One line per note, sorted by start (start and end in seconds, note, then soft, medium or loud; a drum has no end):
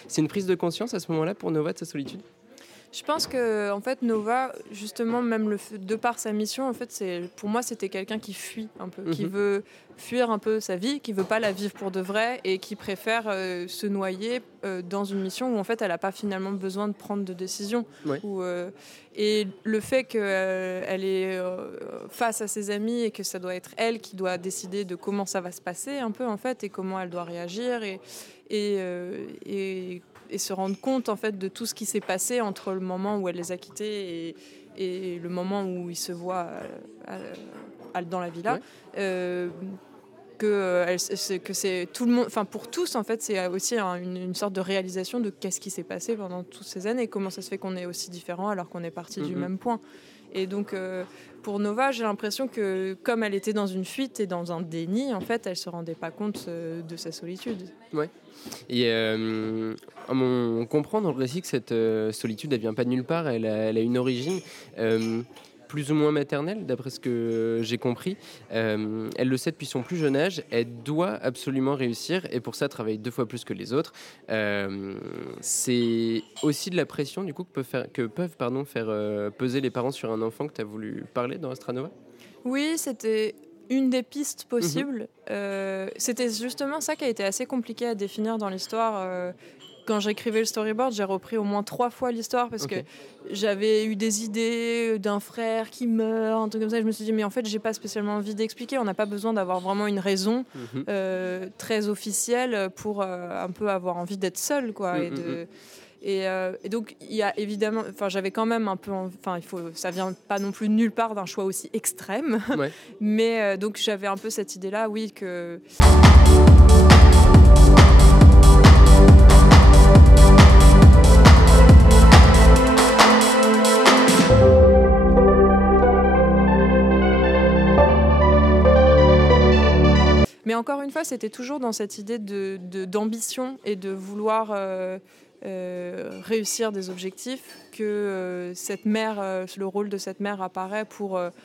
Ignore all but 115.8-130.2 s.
115.82 115.91 D2 medium
115.82 clap medium
115.82 open hi-hat loud
115.93 116.02 D2 medium
115.93 closed hi-hat soft
116.04 kick loud
116.04 clap loud
116.04 closed hi-hat medium
116.15 116.23 D2 medium
116.15 closed hi-hat soft
116.26 116.34 D2 loud
116.26 open hi-hat loud
116.36 116.45 D2 medium
116.36 closed hi-hat soft
116.47 kick loud
116.47 closed hi-hat medium
116.58 116.67 D2 medium
116.58 closed hi-hat soft
116.69 116.78 D2 medium
116.69 open hi-hat loud
116.80 116.89 D2 medium
116.80 closed hi-hat soft
116.91 kick loud
116.91 clap loud
116.91 closed hi-hat medium
117.02 117.10 D2 medium
117.02 closed hi-hat soft
117.12 117.21 D2 loud
117.12 open hi-hat loud
117.23 117.32 D1 medium
117.23 closed hi-hat soft
117.34 kick loud
117.34 closed hi-hat medium
117.45 117.54 G1 medium
117.45 closed hi-hat soft
117.56 117.65 G1 medium
117.56 open hi-hat medium
117.67 117.76 G1 medium
117.67 closed hi-hat soft
117.78 kick loud
117.78 clap loud
117.78 closed hi-hat medium
117.89 117.97 G1 medium
117.89 closed hi-hat soft
117.99 118.08 G1 loud
117.99 open hi-hat loud
118.10 118.19 G1 medium
118.10 closed hi-hat soft
118.21 kick loud
118.21 closed hi-hat medium
118.32 118.41 G1 medium
118.32 closed hi-hat soft
118.43 118.52 G1 loud
118.43 open hi-hat loud
118.54 118.62 G1 medium
118.54 closed hi-hat soft
118.65 kick loud
118.65 clap loud
118.65 closed hi-hat medium
118.76 118.84 G1 medium
118.76 closed hi-hat soft
118.86 118.95 G1 medium
118.86 open hi-hat loud
118.97 119.06 G1 medium
118.97 closed hi-hat soft
119.08 kick loud
119.08 closed hi-hat medium
119.19 119.28 G1 medium
119.19 closed hi-hat soft
119.30 119.39 G1 loud
119.30 clap medium
119.30 open hi-hat loud
119.41 119.49 G1 medium
119.41 closed hi-hat soft
119.52 kick loud
119.52 clap loud
119.52 closed hi-hat medium
119.63 119.71 G1 medium
119.63 closed hi-hat soft
119.73 119.82 G1 loud
119.73 open hi-hat medium
119.84 119.93 G1 medium
119.84 closed hi-hat soft
119.95 kick loud
119.95 closed hi-hat medium
120.06 120.15 G1 medium
120.06 closed hi-hat soft
120.17 120.26 G1 loud
120.17 open hi-hat loud
120.28 120.36 G1 medium
120.28 closed hi-hat soft
120.39 kick loud
120.39 clap loud
120.39 closed hi-hat medium
120.50 120.58 G1 medium
120.50 closed hi-hat soft
120.60 120.69 G1 loud
120.60 open hi-hat loud
120.71 120.80 G1 medium
120.71 closed hi-hat soft
120.82 kick loud
120.82 closed hi-hat medium
120.93 121.02 A1 medium
120.93 closed hi-hat soft
121.04 121.13 A1 loud
121.04 open hi-hat medium
121.15 121.23 A1 medium
121.15 closed hi-hat soft
121.26 kick loud
121.26 clap loud
121.26 closed hi-hat medium
121.37 121.45 A1 medium
121.37 closed hi-hat soft
121.47 121.56 A1 loud
121.47 open hi-hat medium
121.58 121.67 A1 medium
121.58 closed hi-hat soft
121.69 kick loud
121.69 closed hi-hat medium
121.80 121.89 A1 medium
121.80 closed hi-hat soft
121.91 121.99 A1 loud
121.91 open hi-hat loud
122.02 122.10 A1 medium
122.02 closed hi-hat soft
122.12 kick loud
122.12 clap loud
122.12 closed hi-hat medium
122.23 122.32 A1 medium
122.23 closed hi-hat soft
122.34 122.43 A1 loud
122.34 open hi-hat loud
122.45 122.54 A1 medium
122.45 closed hi-hat soft
122.56 closed hi-hat medium
122.67 closed hi-hat soft
122.78 clap medium
122.78 open hi-hat loud
122.89 closed hi-hat soft
122.99 clap loud
122.99 closed hi-hat medium
123.10 closed hi-hat soft
123.21 open hi-hat loud
123.32 closed hi-hat soft
123.43 closed hi-hat medium
123.54 closed hi-hat soft
123.65 open hi-hat loud
123.76 closed hi-hat soft
123.86 clap loud
123.86 closed hi-hat medium
123.97 closed hi-hat soft
124.08 snare medium
124.08 open hi-hat loud
124.19 snare medium
124.19 closed hi-hat soft
124.30 127.76 C2 medium
124.30 125.08 C5 medium
124.30 124.37 E5 medium
124.30 crash medium
124.30 sub drop medium
124.41 124.48 G4 medium
124.62 124.69 G4 medium
124.73 124.80 G5 medium
124.84 124.91 G4 medium
124.95 125.02 G4 medium
125.17 125.24 G4 medium
125.17 125.73 B4 medium
125.28 125.34 D5 medium
125.38 125.45 G4 medium
125.49 125.56 G5 medium
125.60 125.67 G4 medium
125.71 125.78 G4 medium
125.82 127.69 B4 medium
125.82 125.89 F#5 medium
125.93 126.00 G4 medium
126.04 126.11 G5 loud
126.15 126.21 C5 medium
126.36 126.43 C5 medium
126.47 126.54 A5 medium
126.58 126.65 C5 medium
126.69 126.76 C5 medium
126.91 126.98 C5 medium
127.02 127.08 F#5 medium
127.12 127.19 C5 medium
127.23 127.30 A5 medium
127.34 127.41 C5 medium
127.45 127.52 C5 medium
127.56 127.63 A5 medium
127.67 127.74 C5 medium
127.78 130.25 D2 medium
127.78 128.56 D5 medium
127.78 127.84 A5 medium
127.88 127.95 D5 medium
128.10 128.17 D5 medium
128.21 128.28 B5 medium
128.32 128.39 D5 medium
128.43 128.50 D5 medium
128.65 129.21 C5 medium
128.65 128.71 D5 medium
128.76 128.82 G5 medium
128.86 128.93 D5 medium
128.97 129.04 B5 medium
129.08 129.15 D5 medium
129.19 129.26 D5 medium
129.30 130.25 B4 medium
129.30 129.37 B5 medium
129.41 129.48 D5 medium
129.52 129.58 A5 medium
129.62 129.69 D5 medium
129.84 129.91 D5 medium
129.95 130.02 B5 medium
130.06 130.13 D5 medium
130.17 130.24 D5 medium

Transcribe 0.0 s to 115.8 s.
C'est une prise de conscience à ce moment-là pour Nova de sa solitude? Je pense que en fait Nova, justement, même le, de par sa mission, en fait, c'est pour moi c'était quelqu'un qui fuit un peu, qui Mhm. veut fuir un peu sa vie, qui veut pas la vivre pour de vrai et qui préfère euh, se noyer euh, dans une mission où en fait elle n'a pas finalement besoin de prendre de décision. Ouais. Ou, euh, et le fait qu'elle est face à ses amis et que ça doit être elle qui doit décider de comment ça va se passer un peu en fait et comment elle doit réagir et, et, et, et se rendre compte en fait de tout ce qui s'est passé entre le moment où elle les a quittés et, et le moment où ils se voient euh, à- à- dans la villa. Ouais. Euh, que, euh, que c'est tout le monde, enfin pour tous en fait, c'est aussi un- une, une sorte de réalisation de qu'est-ce qui s'est passé pendant toutes ces années, comment ça se fait qu'on est aussi différents alors qu'on est parti du même point. Et donc euh, pour Nova, j'ai l'impression que comme elle était dans une fuite et dans un déni, en fait, elle se rendait pas compte euh, de sa solitude. Et euh, on comprend dans le récit que cette euh, solitude, elle vient pas de nulle part, elle a, une origine plus ou moins maternelle, d'après ce que j'ai compris. Euh, elle le sait depuis son plus jeune âge, elle doit absolument réussir et pour ça travaille deux fois plus que les autres. Euh, C'est aussi de la pression du coup que peuvent faire, que peuvent, pardon, faire euh, peser les parents sur un enfant que tu as voulu parler dans Astranova? Oui, c'était une des pistes possibles. Euh, c'était justement ça qui a été assez compliqué à définir dans l'histoire. Quand j'écrivais le storyboard, j'ai repris au moins trois fois l'histoire parce que j'avais eu des idées d'un frère qui meurt, un truc comme ça. Je me suis dit, mais en fait, j'ai pas spécialement envie d'expliquer. On n'a pas besoin d'avoir vraiment une raison Mhm. euh, très officielle pour euh, un peu avoir envie d'être seul, quoi. Mm, et, mm, de, et, euh, et donc, il y a évidemment, enfin, j'avais quand même un peu, en- enfin, il faut, ça vient pas non plus nulle part d'un choix aussi extrême. Ouais. Mais euh, donc, j'avais un peu cette idée-là, oui, que.